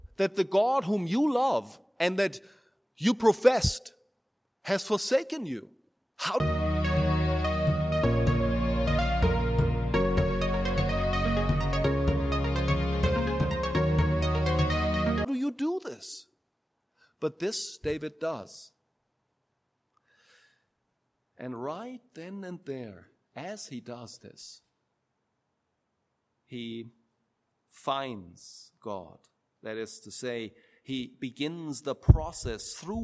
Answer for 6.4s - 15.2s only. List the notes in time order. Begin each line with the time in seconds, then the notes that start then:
Already playing: D#2 D#3 F#3 A#3 D#4 F#4 A#4 D#5
6.84 C#5
6.97 high conga
7.44 D#5
7.67 high conga
7.92 D#5
8.03 A#1 A#2 C#3 F3 C#4 F4 A#4 C#5
8.27 C#5, high conga, low conga
8.87 D#5, high conga
8.99 F5
9.22 A#4, low conga
9.58 high conga, low conga
9.94 F#1 F#3 C#4 F#4 A#4 C#5
10.17 A#4 C#5, high conga, low conga
10.41 D#5
10.54 A#4
10.65 C5
10.78 C#5, high conga
10.89 D#5
11.13 D#5
11.25 A#3
11.37 G#4
11.49 high conga
11.61 A#5
11.73 C#5
11.84 C#2 C#3 F3 G#3 C#4 F4 G#4 A#4 C#5
12.08 A#4, high conga, low conga
12.32 D#5
12.44 A#4
12.56 C5
12.68 C#5, high conga
13.03 C5, low conga
13.16 A#3
13.27 G#4
13.40 high conga, low conga
13.51 A#5
13.63 C#5
13.75 D#2 D#3 F#3 A#3 D#4 F#4 A#4 C#5
13.99 A#4 C#5, high conga, low conga
14.22 D#5
14.35 A#4
14.46 C5
14.59 C#5, high conga
14.70 D#5
14.94 D#5
15.06 A#3
15.18 G#4